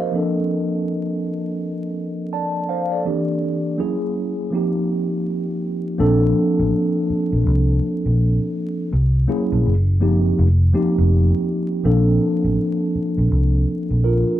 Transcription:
Already playing: tine electric piano F3 A#3 C4 D#4 G4 C5 F5
0.00 tine electric piano A#4 D#5
0.12 tine electric piano F3 A#3 C4 D4 A4
2.33 tine electric piano D5 A5
2.69 tine electric piano C5 F5
2.92 tine electric piano A4 D5
3.05 tine electric piano E3 A#3 C4 D4 G4
3.78 tine electric piano F#3 A#3 C#4 E4 G#4
4.50 tine electric piano F3 A#3 C4 D#4
4.55 tine electric piano G4
5.98 fingered electric bass A#1, tine electric piano F3 A#3 C4 D4 A4
6.59 fingered electric bass A1
7.10 muted fingered electric bass stroke
7.33 fingered electric bass A#1
7.46 fingered electric bass C2
8.06 fingered electric bass A#1
8.93 fingered electric bass C2
9.28 tine electric piano F#3 A#3 C#4 E4 G#4
9.52 fingered electric bass A#1
9.66 fingered electric bass F#1
10.00 tine electric piano F3 A#3 C4 D#4 G4
10.39 fingered electric bass F1
10.73 tine electric piano F3 A#3 C4 D#4 G4
10.98 fingered electric bass F1
11.84 fingered electric bass A#1, tine electric piano F3 A#3 C4 D4 A4
12.44 fingered electric bass A1
12.95 muted fingered electric bass stroke
13.18 fingered electric bass A#1
13.31 fingered electric bass C2
13.91 fingered electric bass A#1
14.04 tine electric piano F4 A#4

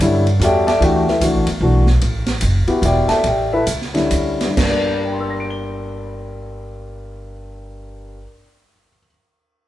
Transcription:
0.00 upright bass G2, grand piano D3 G3 C#4 E4, hi-hat pedal, ride
0.27 ride
0.40 upright bass E2, grand piano G3 C#4 F#4 A4, hi-hat pedal, ride
0.44 grand piano G4 D5 E5 G5
0.67 grand piano A4 D5 E5 A5, snare, ride
0.80 upright bass D2, grand piano E3 A3 D4 F#4 G4 D5 E5 G5, ride
1.08 grand piano E4 A4 B4 E5, snare
1.21 upright bass C#2, grand piano E3 A3 D4 F#4, hi-hat pedal, ride
1.35 upright bass A1
1.47 upright bass G1, ride
1.61 upright bass B1, grand piano E3 A3 D4 F#4
1.87 snare
2.02 upright bass A1, ride
2.27 snare, ride
2.41 upright bass F#1, hi-hat pedal, ride
2.67 grand piano B3 E4 F#4 G4, muted upright bass stroke, ride
2.82 upright bass E1, grand piano G4 D5 E5 G5, hi-hat pedal, ride
3.08 grand piano A4 D5 E5 A5, muted upright bass stroke, snare, ride
3.24 upright bass A1, grand piano G4 D5 E5 G5, ride
3.53 grand piano E4 A4 B4 E5
3.67 upright bass C#2, hi-hat pedal, ride
3.82 snare
3.94 grand piano D3 G3 C#4 E4, snare, ride
4.11 upright bass D2, hi-hat pedal, ride
4.41 snare, ride
4.45 grand piano G2
4.51 grand piano G3
4.57 upright bass G1, grand piano A#3, kick, snare, crash
4.64 grand piano D4
4.70 grand piano D5
5.05 grand piano G5
5.12 grand piano C6
5.20 grand piano E6
5.30 grand piano A#6
5.40 grand piano D7
5.50 grand piano G7

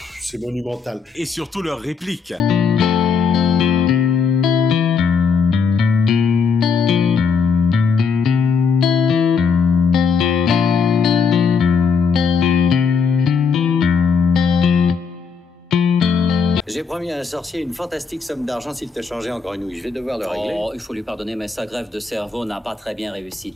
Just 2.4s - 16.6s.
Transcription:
Already playing: clean electric guitar A#2 D4
2.50 clean electric guitar F3
2.78 clean electric guitar F2 F3 A3 C4 A4
3.34 clean electric guitar C4
3.60 clean electric guitar F3
3.89 clean electric guitar C3
4.44 clean electric guitar E4
4.71 clean electric guitar E3
4.98 clean electric guitar F2
5.53 clean electric guitar G2
5.79 clean electric guitar A2
6.08 clean electric guitar A#2
6.62 clean electric guitar D4
6.89 clean electric guitar F3
7.17 clean electric guitar F2
7.73 clean electric guitar A2
8.00 clean electric guitar A#2
8.26 clean electric guitar C3
8.83 clean electric guitar E4
9.10 clean electric guitar E3
9.38 clean electric guitar F2
9.94 clean electric guitar C4
10.20 clean electric guitar F3
10.47 clean electric guitar A#2 F3 D4 F4, muted clean electric guitar stroke
11.05 clean electric guitar D4
11.32 clean electric guitar F3
11.60 clean electric guitar F2
12.16 clean electric guitar C4
12.42 clean electric guitar F3
12.72 clean electric guitar C3
13.27 clean electric guitar D3
13.54 clean electric guitar E3
13.82 clean electric guitar F2
14.36 clean electric guitar C4
14.63 clean electric guitar F3
14.90 muted clean electric guitar stroke
15.73 clean electric guitar F3
16.01 clean electric guitar F2 A3
16.30 clean electric guitar C4
16.57 clean electric guitar F3

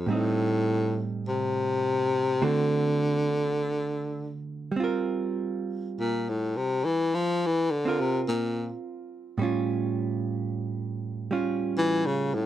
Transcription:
Already playing: baritone saxophone F2
0.06 baritone saxophone G#2, hollow-body jazz guitar A2 G3
0.10 hollow-body jazz guitar C4 D#4
0.14 baritone saxophone A2
1.28 baritone saxophone C3
2.42 hollow-body jazz guitar D3 A3 C4 F#4, baritone saxophone D3
4.72 hollow-body jazz guitar G3
4.76 hollow-body jazz guitar C4 F4
4.84 hollow-body jazz guitar A#4
6.00 baritone saxophone A#2
6.29 baritone saxophone A2
6.57 baritone saxophone C3
6.85 baritone saxophone E3
7.14 baritone saxophone F3
7.46 baritone saxophone E3
7.71 baritone saxophone D3
7.85 hollow-body jazz guitar C4 F4 A#4
8.01 baritone saxophone C3
8.28 baritone saxophone A#2
9.38 hollow-body jazz guitar A2 G3 C#4
9.43 hollow-body jazz guitar F4
11.31 hollow-body jazz guitar G3 C#4 F4
11.78 baritone saxophone E3
12.06 baritone saxophone C#3
12.34 baritone saxophone A2

